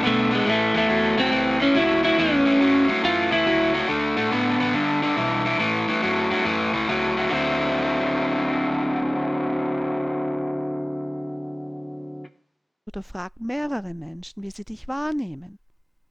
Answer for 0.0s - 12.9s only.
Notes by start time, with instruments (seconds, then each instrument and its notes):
0.02 fingered electric bass B1, overdriven electric guitar D3 B3
0.07 electric slide guitar A3
0.31 overdriven electric guitar D3 B3
0.35 electric slide guitar G#3
0.46 fingered electric bass A1, overdriven electric guitar A2 E3, electric slide guitar A3
0.74 fingered electric bass E2, overdriven electric guitar A2 E3, electric slide guitar A3
0.89 fingered electric bass E2, overdriven electric guitar A2 F#3
1.17 fingered electric bass C#2, overdriven electric guitar A2 F#3, electric slide guitar C4
1.32 fingered electric bass C#2, overdriven electric guitar A2 E3
1.60 overdriven electric guitar A2 E3, electric slide guitar C#4
1.74 fingered electric bass C#2, overdriven electric guitar A2 F#3, electric slide guitar E4
2.03 overdriven electric guitar A2 F#3, electric slide guitar E4
2.18 fingered electric bass E2, overdriven electric guitar A2 E3, electric slide guitar C#4
2.46 fingered electric bass G2, overdriven electric guitar A2 E3
2.61 fingered electric bass F#2, overdriven electric guitar A2 F#3
2.89 fingered electric bass G2, overdriven electric guitar A2 F#3
3.03 fingered electric bass F#2, overdriven electric guitar A2 E3, electric slide guitar F4
3.31 fingered electric bass C#2, overdriven electric guitar A2 E3, electric slide guitar E4
3.46 fingered electric bass C#2, overdriven electric guitar A2 F#3
3.74 overdriven electric guitar A2 F#3
3.89 fingered electric bass D2, overdriven electric guitar D3 A3
4.17 fingered electric bass A2, overdriven electric guitar D3 A3
4.31 fingered electric bass A2, overdriven electric guitar D3 B3
4.59 fingered electric bass A1, overdriven electric guitar D3 B3
4.74 fingered electric bass G1, overdriven electric guitar G2 D3
5.02 overdriven electric guitar G2 D3
5.16 fingered electric bass B1, overdriven electric guitar G2 E3
5.45 overdriven electric guitar G2 E3
5.59 fingered electric bass A1, overdriven electric guitar A2 E3
5.88 fingered electric bass G2, overdriven electric guitar A2 E3
6.02 fingered electric bass F#2, overdriven electric guitar A2 F#3
6.31 fingered electric bass G2, overdriven electric guitar A2 F#3
6.45 fingered electric bass F#2, overdriven electric guitar A2 E3
6.73 fingered electric bass C#2, overdriven electric guitar A2 E3
6.88 fingered electric bass C#2, overdriven electric guitar A2 F#3
7.17 overdriven electric guitar A2 F#3
7.30 fingered electric bass D2, overdriven electric guitar D3 F#3 C4 E4